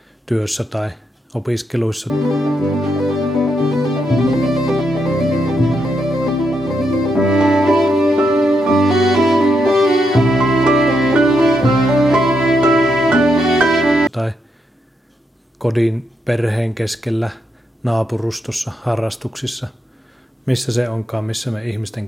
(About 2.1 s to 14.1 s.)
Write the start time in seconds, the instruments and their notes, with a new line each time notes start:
Already playing: felt piano G2 B3 D4 D5, cello D3, ambient pad B3 D4 D5
2.10 felt piano D3, violin section G4
2.22 felt piano B3, violin section B4
2.33 felt piano D4, violin section G4
2.46 violin section D4, felt piano D5
2.59 felt piano G2, violin section B3
2.70 felt piano B3, violin section D4
2.83 felt piano D4, violin section G4
2.96 violin section B4, felt piano D5
3.09 violin section G4
3.20 felt piano B3, violin section D4
3.34 violin section B3, felt piano D4
3.47 violin section D4, felt piano D5
3.59 felt piano D3, violin section G4
3.71 felt piano B3, violin section B4
3.84 felt piano D4, violin section G4
3.95 violin section D4, felt piano D5
4.05 cello E3, ambient pad C4 E4, violin section E4
4.10 felt piano C2
4.19 felt piano C4, violin section G4
4.31 felt piano E4, violin section C5
4.43 violin section D5, felt piano D5
4.55 violin section C5
4.67 violin section G4
4.81 violin section E4, felt piano E4
4.94 violin section G4, felt piano D5
5.06 felt piano G2, violin section C5
5.19 felt piano C4, violin section D5
5.32 felt piano E4, violin section C5
5.45 violin section G4, felt piano D5
5.59 felt piano C2, violin section E4
5.72 felt piano C4, violin section G4
5.86 felt piano E4, violin section C5
5.98 felt piano D5, violin section D5
6.12 violin section C5
6.25 felt piano C4, violin section G4
6.39 felt piano E4, violin section E4
6.52 violin section G4, felt piano D5
6.65 felt piano G2, violin section C5
6.78 felt piano C4, violin section D5
6.90 felt piano E4, violin section C5
7.04 violin section G4, felt piano D5
7.15 felt piano G2, ambient pad D4 G4 D5, violin section D4, cello E4
7.41 felt piano A5
7.67 cello D4, felt piano D4 G4 D5 B5, violin section E4
7.93 violin section D4
8.18 felt piano D4 G4 D5 E6
8.66 felt piano G2 D6, cello B3, violin section D4
8.90 violin section F#4
9.14 felt piano D4 G4 D5 B5, violin section E4
9.40 violin section D4
9.65 cello D4, felt piano D4 G4 D5, violin section G4
9.89 violin section F#4
10.15 felt piano C2, cello E4, violin section E4, ambient pad E5
10.40 felt piano C6
10.65 violin section D4, felt piano E4 G4 D5 D6
10.90 violin section C4
11.13 violin section D4, cello D4, felt piano E4 G4 D5 F#6
11.38 violin section E4
11.63 felt piano C2 E6, violin section C4, cello C4
11.89 violin section D4
12.12 felt piano E4 G4 D5 C6, violin section E4, cello E4
12.37 violin section E4
12.63 felt piano E4 G4 D5 E6, cello E4
13.12 felt piano E2 F#6, violin section D4, cello D4, ambient pad D4 G4
13.36 violin section F#4
13.61 violin section E4, felt piano E4 G4 D5 G6, cello E4
13.85 violin section D4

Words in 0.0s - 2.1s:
työssä tai opiskeluissa